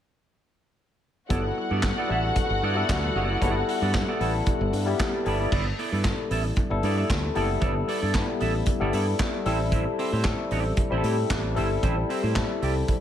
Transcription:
1.29 fingered electric bass G1, tine electric piano G3 B3 E4 A4, clean electric guitar B3 E4 A4 D5, violin section F#4 F#5, kick, closed hi-hat
1.44 muted clean electric guitar stroke
1.57 muted clean electric guitar stroke
1.71 fingered electric bass G2, clean electric guitar B3 E4 A4 D5
1.82 kick, snare, clap, closed hi-hat
1.98 clean electric guitar B3 E4 A4 D5
2.08 fingered electric bass A1, tine electric piano G3 B3 E4 A4, clean electric guitar B3 E4 A4 E5
2.25 muted clean electric guitar stroke
2.35 muted clean electric guitar stroke, kick, closed hi-hat
2.50 fingered electric bass G1, muted clean electric guitar stroke
2.62 fingered electric bass G2, clean electric guitar B3 E4 A4 D5
2.75 tine electric piano G3 B3 E4 A4, clean electric guitar B3 E4 A4 D5
2.89 fingered electric bass D2, kick, snare, clap, closed hi-hat
3.03 muted clean electric guitar stroke
3.15 fingered electric bass F#1, clean electric guitar B3 E4 A4 D5
3.29 clean electric guitar B3 E4 A4 D5
3.41 fingered electric bass G1, tine electric piano G3 B3 E4 A4, clean electric guitar B3 E4 A4 D5, kick, closed hi-hat
3.56 muted clean electric guitar stroke
3.69 muted clean electric guitar stroke, open hi-hat
3.82 fingered electric bass G2, clean electric guitar B3 E4 A4 D5
3.94 kick, snare, clap, closed hi-hat
4.09 clean electric guitar B3 E4 A4 D5
4.20 fingered electric bass A1, tine electric piano G3 B3 E4 A4, clean electric guitar B3 E4 A4 E5, open hi-hat
4.34 muted clean electric guitar stroke
4.46 muted clean electric guitar stroke, kick, closed hi-hat
4.61 fingered electric bass G1, muted clean electric guitar stroke
4.73 fingered electric bass G2, open hi-hat
4.86 tine electric piano G3 B3 E4 G4, muted clean electric guitar stroke
4.99 kick, snare, clap, closed hi-hat
5.14 muted clean electric guitar stroke
5.25 fingered electric bass G1, tine electric piano G3 B3 E4 A4, clean electric guitar B3 E4 A4 D5, open hi-hat
5.40 clean electric guitar B3 E4 A4 D5
5.52 fingered electric bass G1, clean electric guitar B3 E4 A4 D5, kick, crash
5.66 muted clean electric guitar stroke
5.79 clean electric guitar B3 E4 A4 D5, open hi-hat
5.92 fingered electric bass G2, clean electric guitar B3 E4 A4 D5
6.03 tine electric piano G3 A#3 E4 A4, kick, snare, clap, closed hi-hat
6.10 tine electric piano B3
6.18 muted clean electric guitar stroke
6.31 fingered electric bass A1, clean electric guitar B3 E4 A4 E5, open hi-hat
6.45 muted clean electric guitar stroke
6.56 muted clean electric guitar stroke, kick, closed hi-hat
6.70 fingered electric bass G1, tine electric piano G3 B3 E4 A4, muted clean electric guitar stroke
6.83 fingered electric bass G2, clean electric guitar B3 E4 A4 D5, open hi-hat
6.97 clean electric guitar B3 E4 A4 D5
7.09 fingered electric bass D2, muted clean electric guitar stroke, kick, snare, clap, closed hi-hat
7.23 muted clean electric guitar stroke
7.35 fingered electric bass F#1, tine electric piano G3 B3 E4 A4, clean electric guitar B3 E4 A4 D5, open hi-hat
7.50 muted clean electric guitar stroke
7.61 fingered electric bass G1, clean electric guitar B3 E4 A4 D5, kick, closed hi-hat
7.75 muted clean electric guitar stroke
7.88 clean electric guitar B3 E4 A4 D5, open hi-hat
8.02 fingered electric bass G2, clean electric guitar B3 E4 A4 D5
8.14 tine electric piano G3 B3 E4 A4, kick, snare, clap, closed hi-hat
8.28 muted clean electric guitar stroke
8.40 fingered electric bass A1, clean electric guitar B3 E4 A4 E5, open hi-hat
8.55 muted clean electric guitar stroke
8.66 muted clean electric guitar stroke, kick, closed hi-hat
8.80 fingered electric bass G1, tine electric piano G3 B3 E4 A4, clean electric guitar B3 E4 A4 D5
8.93 fingered electric bass G2, clean electric guitar B3 E4 A4 D5, open hi-hat
9.19 kick, snare, clap, closed hi-hat
9.33 muted clean electric guitar stroke
9.45 fingered electric bass A1, tine electric piano G3 C4 E4 A4, clean electric guitar C4 E4 G4 C5, open hi-hat
9.60 muted clean electric guitar stroke
9.71 clean electric guitar C4 E4 G4 C5, kick, closed hi-hat
9.86 muted clean electric guitar stroke
9.98 clean electric guitar C4 E4 G4 C5, open hi-hat
10.12 fingered electric bass A2, clean electric guitar C4 E4 G4 C5
10.23 tine electric piano G3 C4 E4 A4, kick, snare, clap, closed hi-hat
10.39 muted clean electric guitar stroke
10.51 fingered electric bass A1, clean electric guitar C4 E4 G4 D5, open hi-hat
10.65 muted clean electric guitar stroke
10.77 muted clean electric guitar stroke, kick, closed hi-hat
10.90 fingered electric bass A1, tine electric piano G3 C4 E4 G4, clean electric guitar C4 E4 G4 C5
10.98 tine electric piano A4
11.03 fingered electric bass A2, clean electric guitar C4 E4 G4 C5, open hi-hat
11.30 fingered electric bass A1, muted clean electric guitar stroke, kick, snare, clap, closed hi-hat
11.45 muted clean electric guitar stroke
11.55 fingered electric bass G1, tine electric piano G3 C4 E4 A4, clean electric guitar C4 E4 G4 C5, open hi-hat
11.71 muted clean electric guitar stroke
11.83 fingered electric bass A1, clean electric guitar C4 E4 G4 C5, kick, closed hi-hat
11.97 muted clean electric guitar stroke
12.09 clean electric guitar C4 E4 G4 C5, open hi-hat
12.23 fingered electric bass A2, clean electric guitar C4 E4 G4 C5
12.35 tine electric piano G3 C4 E4 A4, kick, snare, clap, closed hi-hat
12.49 muted clean electric guitar stroke
12.62 fingered electric bass C2, clean electric guitar C4 E4 G4 D5, open hi-hat
12.75 muted clean electric guitar stroke
12.88 muted clean electric guitar stroke, kick, closed hi-hat

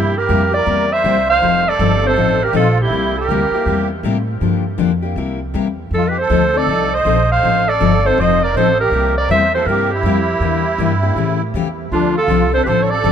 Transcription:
Already playing: upright bass G2, steel-string acoustic guitar C3 G3 A#3 E4 G4, accordion E4, clarinet G4
0.17 accordion G4, clarinet A#4
0.29 upright bass F2, steel-string acoustic guitar C3 G3 A#3 E4 G4
0.51 steel-string acoustic guitar A#3 E4 G4, clarinet D5
0.56 accordion A#4
0.66 upright bass E2, steel-string acoustic guitar C3 G3 A#3 E4 G4
0.93 accordion C5, clarinet E5
1.04 upright bass C2, steel-string acoustic guitar C3 G3 A#3 E4 G4
1.30 accordion C5, clarinet F5
1.42 upright bass F1, steel-string acoustic guitar F3 C4 D#4 A4
1.68 accordion A4, clarinet D5
1.79 upright bass G1, steel-string acoustic guitar F3 C4 D#4 A4
2.02 steel-string acoustic guitar C4 D#4 A4
2.07 accordion A4, clarinet C5
2.16 upright bass A1, steel-string acoustic guitar F3 C4 D#4 A4
2.44 accordion G4, clarinet A#4
2.53 upright bass A#1, steel-string acoustic guitar F3 C4 D#4 A4, clarinet A4
2.58 accordion F4
2.82 accordion E4, clarinet G4
2.90 upright bass C2, steel-string acoustic guitar C3 G3 A#3 E4 G4
3.18 accordion G4, clarinet A#4
3.29 upright bass D2, steel-string acoustic guitar C3 G3 A#3 E4 G4
3.51 steel-string acoustic guitar E4 G4, muted upright bass stroke
3.56 steel-string acoustic guitar A#3
3.66 upright bass E2, steel-string acoustic guitar C3 G3 A#3 E4 G4
4.03 upright bass A2, steel-string acoustic guitar C3 G3 A#3 E4 G4
4.41 upright bass G2, steel-string acoustic guitar D3 F3 A#3 D4 G4
4.78 upright bass F2, steel-string acoustic guitar D3 F3 A#3 D4 G4
5.02 steel-string acoustic guitar A#3 D4 G4
5.16 upright bass C2, steel-string acoustic guitar C3 G3 A#3 E4 G4
5.54 upright bass E2, steel-string acoustic guitar C3 G3 A#3 E4 G4
5.91 upright bass F2, steel-string acoustic guitar F3 C4 D#4 A4, clarinet A4
5.97 accordion F4
6.08 accordion G4, clarinet B4
6.18 accordion A4, clarinet C5
6.30 upright bass D2, steel-string acoustic guitar F3 C4 D#4 A4
6.54 steel-string acoustic guitar C4 D#4 A4, accordion A4, clarinet D5
6.67 upright bass C2, steel-string acoustic guitar F3 C4 D#4 A4
6.94 accordion C5, clarinet D#5
7.05 upright bass A#1, steel-string acoustic guitar F3 C4 D#4 A4
7.31 accordion C5, clarinet F5
7.43 upright bass A1, steel-string acoustic guitar F3 C4 D#4 A4
7.67 accordion A4, clarinet D5
7.80 upright bass G1, steel-string acoustic guitar F3 C4 D#4 A4
8.04 steel-string acoustic guitar C4 D#4 A4, accordion A4, clarinet C5
8.18 upright bass F1, steel-string acoustic guitar F3 C4 D#4 A4, accordion C5, clarinet D#5
8.43 accordion A#4, clarinet D5
8.54 upright bass A1, steel-string acoustic guitar F3 C4 D#4 A4, accordion A4, clarinet C5
8.80 accordion G4, clarinet A#4
8.91 upright bass C2, steel-string acoustic guitar C3 G3 A#3 E4 G4
9.18 accordion A#4, clarinet D5
9.29 upright bass E2, steel-string acoustic guitar C3 G3 A#3 E4 G4, accordion C5, clarinet E5
9.55 steel-string acoustic guitar A#3 E4 G4, accordion A4, clarinet C5
9.66 upright bass G2, steel-string acoustic guitar C3 G3 A#3 E4 G4, accordion G4, clarinet A#4
9.91 accordion E4, clarinet G4
10.03 upright bass F2, steel-string acoustic guitar C3 G3 A#3 E4 G4
10.40 upright bass E2, steel-string acoustic guitar E3 A#3 D4 G4
10.78 upright bass G2, steel-string acoustic guitar E3 A#3 D4 G4
11.02 steel-string acoustic guitar A#3 D4 G4
11.16 upright bass A2, steel-string acoustic guitar C#3 E3 A3 C#4 G4
11.54 upright bass E2, steel-string acoustic guitar C#3 E3 A3 C#4 G4
11.92 upright bass D2, steel-string acoustic guitar D3 F3 C4 D4 A4, accordion D4, clarinet F4
12.15 accordion F4, clarinet A4
12.28 upright bass C2, steel-string acoustic guitar D3 F3 C4 D4 A4
12.52 steel-string acoustic guitar C4 D4 A4, accordion A4, clarinet C5
12.64 upright bass A1, steel-string acoustic guitar D3 F3 C4, accordion G4, clarinet B4
12.68 steel-string acoustic guitar D4 A4, accordion A4, clarinet C5
12.82 accordion A4, clarinet C#5
12.90 accordion A4, clarinet D5
13.04 upright bass G1, steel-string acoustic guitar D3 F3 C4 D4 A4

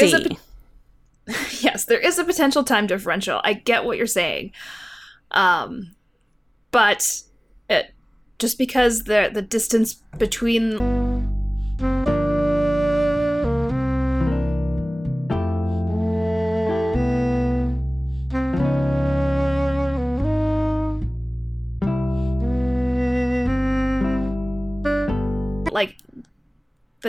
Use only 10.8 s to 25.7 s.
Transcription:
Already playing: upright bass G1, hollow-body jazz guitar G3 E4, tenor saxophone B3
11.80 upright bass F#1, tenor saxophone C4
12.06 upright bass G1, hollow-body jazz guitar F3 A#3 D4, tenor saxophone D4
13.15 upright bass A#1
13.43 upright bass C#2, tenor saxophone A#3
13.69 upright bass C2, tenor saxophone C4
14.21 hollow-body jazz guitar E3
14.27 hollow-body jazz guitar A#3
14.32 hollow-body jazz guitar D4
14.77 upright bass G2
15.05 upright bass C3
15.30 upright bass F2, hollow-body jazz guitar F3 A3 E4 G4
15.89 tenor saxophone A3
16.67 hollow-body jazz guitar A3 E4 G4
16.93 upright bass C2, tenor saxophone B3
18.33 tenor saxophone C4
18.53 upright bass C#2, hollow-body jazz guitar F3
18.59 hollow-body jazz guitar B3, tenor saxophone C#4
18.64 hollow-body jazz guitar D#4
19.98 tenor saxophone B3
20.18 upright bass G#1, tenor saxophone C#4
20.24 tenor saxophone D#4
21.02 upright bass A#1
21.82 upright bass C2, hollow-body jazz guitar G3
21.87 hollow-body jazz guitar E4
22.41 tenor saxophone B3
23.46 upright bass G1, tenor saxophone C4
24.01 hollow-body jazz guitar G3 E4
24.85 tenor saxophone D4
25.08 upright bass G1, hollow-body jazz guitar G3 B3 A4

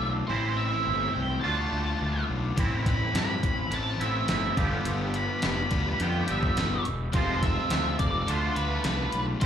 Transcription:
Already playing: clean electric guitar D3 A3 D4 F4, lead electric guitar E5
0.00 fingered electric bass B1
0.27 fingered electric bass A1, clean electric guitar A2 E3 C4 E4, overdriven electric guitar A3, lead electric guitar C5
0.57 lead electric guitar E5
0.86 fingered electric bass G1
1.13 fingered electric bass C2, lead electric guitar G5
1.41 clean electric guitar D3 A3 D4 F4, lead electric guitar A5
1.45 fingered electric bass D2
1.72 fingered electric bass D2
2.01 fingered electric bass D2
2.30 fingered electric bass B1
2.57 fingered electric bass A1, clean electric guitar A2 E3 C4 E4, overdriven electric guitar A3, kick, closed hi-hat
2.86 lead electric guitar B5, kick, closed hi-hat
3.14 fingered electric bass G2, snare, closed hi-hat
3.19 lead electric guitar B5
3.43 fingered electric bass A1, kick, closed hi-hat
3.71 fingered electric bass A1, overdriven electric guitar A2 E3 A3 C4 E4, lead electric guitar A5, closed hi-hat
4.00 fingered electric bass A1, clean electric guitar A2 E3 B3 C4 E4, lead electric guitar E5, closed hi-hat
4.28 fingered electric bass G1, clean electric guitar A2 E3 B3 C4 E4, snare, closed hi-hat
4.56 fingered electric bass G1, clean electric guitar G2 D3 F3 G3 B3 G4, overdriven electric guitar F4, kick, closed hi-hat
4.85 fingered electric bass G1, closed hi-hat
5.14 lead electric guitar B5, closed hi-hat
5.42 fingered electric bass F1, lead electric guitar B5, snare, closed hi-hat
5.71 fingered electric bass D2, overdriven electric guitar G2 D3 F3 B3 F4, kick, closed hi-hat
6.00 fingered electric bass F2, clean electric guitar G2 D3 F3 G3 B3 G4, lead electric guitar G5, closed hi-hat
6.27 fingered electric bass G1, clean electric guitar G2 D3 F3 G3 B3 G4, lead electric guitar E5, closed hi-hat
6.43 kick
6.57 fingered electric bass G1, snare, closed hi-hat
6.85 fingered electric bass E1, closed hi-hat
7.13 fingered electric bass F1, clean electric guitar F2 C3 F3 G#3 C4 F4, lead electric guitar C5, kick, closed hi-hat
7.43 lead electric guitar E5, kick, closed hi-hat
7.70 fingered electric bass D2, snare, closed hi-hat
7.99 fingered electric bass F1, lead electric guitar D5, kick, closed hi-hat
8.27 fingered electric bass D2, clean electric guitar D3 A3 D4 F4, lead electric guitar C5, closed hi-hat
8.56 fingered electric bass D2, lead electric guitar B4, closed hi-hat
8.83 fingered electric bass C2, lead electric guitar B4, snare, closed hi-hat
9.12 fingered electric bass B1, closed hi-hat
9.41 fingered electric bass A1, clean electric guitar A2 E3 C4, overdriven electric guitar A3, lead electric guitar C5, kick, closed hi-hat

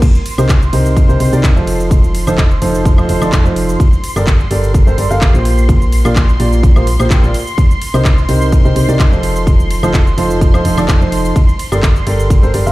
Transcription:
0.02 analog synth pad C6, kick, crash, ride, shaker
0.15 shaker
0.26 open hi-hat, ride
0.38 fm bass C2, upright piano C3 D#4 G4 A#4 C5, high woodblock, shaker
0.49 kick, clap, ride, shaker
0.62 shaker
0.73 fm bass C2, upright piano C3 D#4 G4 A#4 C5, open hi-hat, ride
0.86 shaker
0.97 kick, ride, shaker
1.09 fm bass C2, upright piano C3 D#4 G4 A#4 C5, shaker
1.20 fm bass C2, upright piano C3 D#4 G4 A#4 C5, open hi-hat, ride
1.33 fm bass C2, upright piano C3 D#4 G4 A#4 D5, shaker
1.43 kick, clap, ride, shaker
1.56 fm bass F1, upright piano F3 D#4 F4 A4 C5, shaker
1.67 open hi-hat, ride
1.80 shaker
1.91 kick, ride, shaker
2.04 shaker
2.15 open hi-hat, ride
2.27 fm bass F1, upright piano F3 D#4 F4 A4 C5, high woodblock, shaker
2.38 kick, clap, ride, shaker
2.51 shaker
2.62 fm bass F1, upright piano F3 D#4 F4 A4 C5, open hi-hat, ride
2.75 shaker
2.85 kick, ride, shaker
2.98 fm bass F1, upright piano F3 D#4 F4 A4 C5, high woodblock, shaker
3.09 fm bass F1, upright piano F3 D#4 F4 A4 C5, open hi-hat, ride
3.22 fm bass F1, upright piano F3 D#4 F4 A4 D5, high woodblock, shaker
3.32 kick, clap, ride, shaker
3.45 fm bass F1, upright piano F3 D#4 F4 A4 C5, shaker
3.56 open hi-hat, ride
3.69 shaker
3.80 kick, ride, shaker
3.93 shaker
4.04 open hi-hat, ride
4.16 fm bass G1, upright piano G3 G4 A4 A#4 D5, high woodblock, shaker
4.27 kick, clap, ride, shaker
4.40 shaker
4.51 fm bass G1, upright piano G3 G4 A4 A#4 D5, open hi-hat, ride
4.64 shaker
4.74 kick, ride, shaker
4.87 fm bass G1, upright piano G3 G4 A4 A#4 C5, shaker
4.98 fm bass G1, upright piano G3 G4 A4 A#4 D5, open hi-hat, ride
5.11 fm bass G1, upright piano G3 G4 A4 A#4 F5, shaker
5.21 kick, clap, ride, shaker
5.34 fm bass A#1, upright piano A#3 F4 G4 A#4 C5, shaker
5.45 open hi-hat, ride
5.58 shaker
5.69 kick, ride, shaker
5.82 shaker
5.92 open hi-hat, ride
6.05 fm bass A#1, upright piano A#3 F4 G4 A#4 D5, high woodblock, shaker
6.16 kick, clap, ride, shaker
6.29 shaker
6.40 fm bass A#1, upright piano A#3 F4 G4 A#4 D5, open hi-hat, ride
6.53 shaker
6.63 kick, ride, shaker
6.76 fm bass A#1, upright piano A#3 F4 G4 A#4 C5, high woodblock, shaker
6.87 open hi-hat, ride
7.00 fm bass A#1, upright piano A#3 F4 G4 A#4 C5, high woodblock, shaker
7.10 fm bass A#1, upright piano A#3 F4 G4 A#4 G5, kick, clap, ride, shaker
7.23 fm bass A#1, upright piano A#3 F4 G4 A#4 D5, shaker
7.34 open hi-hat, ride
7.47 shaker
7.58 kick, ride, shaker
7.71 shaker
7.82 open hi-hat, ride
7.94 fm bass C2, upright piano C3 D#4 G4 A#4 C5, high woodblock, shaker
8.05 kick, clap, ride, shaker
8.18 shaker
8.29 fm bass C2, upright piano C3 D#4 G4 A#4 C5, open hi-hat, ride
8.42 shaker
8.52 kick, ride, shaker
8.65 fm bass C2, upright piano C3 D#4 G4 A#4 C5, shaker
8.76 fm bass C2, upright piano C3 D#4 G4 A#4 C5, open hi-hat, ride
8.89 fm bass C2, upright piano C3 D#4 G4 A#4 D5, shaker
8.99 kick, clap, ride, shaker
9.12 fm bass F1, upright piano F3 D#4 F4 A4 C5, shaker
9.23 open hi-hat, ride
9.36 shaker
9.47 kick, ride, shaker
9.60 shaker
9.71 open hi-hat, ride
9.83 fm bass F1, upright piano F3 D#4 F4 A4 C5, high woodblock, shaker
9.94 kick, clap, ride, shaker
10.07 shaker
10.18 fm bass F1, upright piano F3 D#4 F4 A4 C5, open hi-hat, ride
10.31 shaker
10.41 kick, ride, shaker
10.54 fm bass F1, upright piano F3 D#4 F4 A4 C5, high woodblock, shaker
10.65 fm bass F1, upright piano F3 D#4 F4 A4 C5, open hi-hat, ride
10.77 fm bass F1, upright piano F3 D#4 F4 A4 D5, high woodblock, shaker
10.88 kick, clap, ride, shaker
11.01 fm bass F1, upright piano F3 D#4 F4 A4 C5, shaker
11.12 open hi-hat, ride
11.25 shaker
11.36 kick, ride, shaker
11.49 shaker
11.59 open hi-hat, ride
11.72 fm bass G1, upright piano G3 G4 A4 A#4 D5, high woodblock, shaker
11.83 kick, clap, ride, shaker
11.96 shaker
12.07 fm bass G1, upright piano G3 G4 A4 A#4 D5, open hi-hat, ride
12.20 shaker
12.30 kick, ride, shaker
12.43 fm bass G1, upright piano G3 G4 A4 A#4 C5, shaker
12.54 fm bass G1, upright piano G3 G4 A4 A#4 D5, open hi-hat, ride
12.66 fm bass G1, upright piano G3 G4 A4 A#4 F5, shaker

